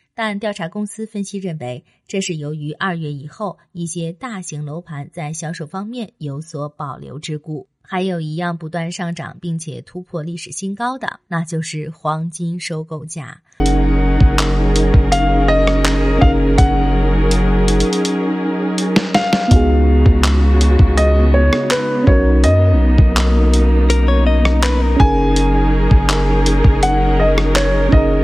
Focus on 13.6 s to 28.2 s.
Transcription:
<<
  \new Staff \with { instrumentName = "Grand piano" } { \time 4/4 \key fis \major \tempo 4 = 82 fis''2 eis''8 dis''4 eis''8 | fis''2. r8 eis''8~ | eis''2 dis''8 cis''8 b'8 cis''8 | dis''2 r4. gis''8~ |
gis''2 fis''8 dis''8 cis''8 dis''8 | }
  \new Staff \with { instrumentName = "Clean electric guitar" } { \time 4/4 \key fis \major r1 | r1 | r1 | r2 ais'16 cis''16 dis''8 b'16 ais'8 r16 |
r1 | }
  \new Staff \with { instrumentName = "FM electric piano" } { \time 4/4 \key fis \major <cis' dis' gis' ais'>2.~ <cis' dis' gis' ais'>8 <cis' dis' gis' ais'>8~ | <cis' dis' gis' ais'>2.~ <cis' dis' gis' ais'>8 r8 | <b dis' fis' gis'>2.~ <b dis' fis' gis'>8 <cis' dis' fis' ais'>8~ | <cis' dis' fis' ais'>2.~ <cis' dis' fis' ais'>8 <cis' dis' gis' ais'>8~ |
<cis' dis' gis' ais'>2.~ <cis' dis' gis' ais'>8 <cis' dis' gis' ais'>8 | }
  \new Staff \with { instrumentName = "String section" } { \time 4/4 \key fis \major << { <fis cis' dis' ais'>1~ | <fis cis' dis' ais'>1 | <cis gis b fis'>2.~ <cis gis b fis'>8 ais8~ | ais2.~ ais8 <fis cis' ais'>8~ |
<fis cis' ais'>1 | } \\ { gis'1~ | gis'1 | dis'1~ | dis'2.~ dis'8 gis'8~ |
gis'2.~ gis'8 fis'8 | } >> }
  \new Staff \with { instrumentName = "808-style bass" } { \clef bass \time 4/4 \key fis \major fis,,8. fis,,4 fis,,4.~ fis,,16 fis,,8 | fis,,4.~ fis,,16 r2 r16 | cis,8. cis,4 cis,4 r8. b,,8 | fis,16. b,,16. b,,2~ b,,8. fis,,8~ |
fis,,8. fis,,4 fis,,4.~ fis,,16 fis,,8 | }
  \new DrumStaff \with { instrumentName = "Drums" } \drummode { \time 4/4 hh8. bd16 <hc hh>8 hh16 bd16 hh8. ss16 <hc hh>8 bd8 | <hh bd>4 \tuplet 3/2 { hh16 r16 r16 hh16 hh16 hh16 } hh4 hh16 sn16 sn16 sn16 | <hh bd>8. bd16 <hc hh>8 hh16 bd16 hh8. ss16 <hc hh>8 bd8 | hh8. bd16 <hc hh>8 hh8 hh8. ss16 <hc hh>8 bd8 |
hh8. bd16 <hc hh>8 hh16 bd16 hh8. ss16 <hc hh>8 bd8 | }
>>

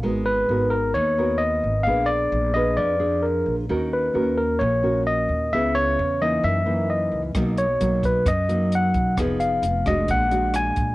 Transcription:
<<
  \new Staff \with { instrumentName = "Tine electric piano" } { \time 4/4 \key gis \minor \tempo 4 = 131 r8 b'4 ais'8 cis''4 dis''4 | eis''8 d''4 dis''8 d''4 ais'8. r16 | r8 b'4 ais'8 cis''4 dis''4 | e''8 cis''4 dis''8 e''4 dis''8. r16 |
r8 cis''4 b'8 dis''4 fis''4 | r8 f''4 ees''8 fis''4 gis''4 | }
  \new Staff \with { instrumentName = "Nylon-string guitar" } { \time 4/4 \key gis \minor << { <b fis' ais'>4 <b fis' ais'>4 r8 <b fis' ais'>4. | <d' gis' b'>4. <d' gis' b'>4 <d' gis'>4. | <cis' fis' ais'>4 <cis' fis' ais'>4 r8 <cis' fis' ais'>4. | <b e' gis'>4 r8 <e ais dis'>4 <e ais dis'>4. |
<fis ais dis'>8 r8 <fis ais dis'>4 r8 <fis ais dis'>4. | <ces' ees' aes'>4 r8 <aes d' fis'>4 <gis d' fis'>4. | } \\ { gis2 dis2 | ais2 eis2 | dis2 ais,2 | cis2 fis,2 |
b,2 fis,2 | f2 ais,2 | } >> }
  \new Staff \with { instrumentName = "Upright bass" } { \clef bass \time 4/4 \key gis \minor gis,,4 gis,,4 dis,4. gis,,8 | ais,,4 ais,,4 eis,4. ais,,8 | dis,4 dis,4 ais,,4. dis,8 | cis,4 e,4 fis,4. cis,8 |
b,,4 b,,4 fis,4. b,,8 | f,,4 f,,4 ais,,4. ais,,8 | }
  \new DrumStaff \with { instrumentName = "Drums" } \drummode { \time 4/4 r4 r4 r4 r4 | r4 r4 r4 r4 | r4 r4 r4 r4 | r4 r4 r4 r4 |
<hh bd ss>8 hh8 hh8 <hh bd>8 <hh bd ss>8 hh8 hh8 <hh bd>8 | <hh bd ss>8 hh8 hh8 <hh bd ss>8 <hh bd>8 hh8 <hh ss>8 <hh bd>8 | }
>>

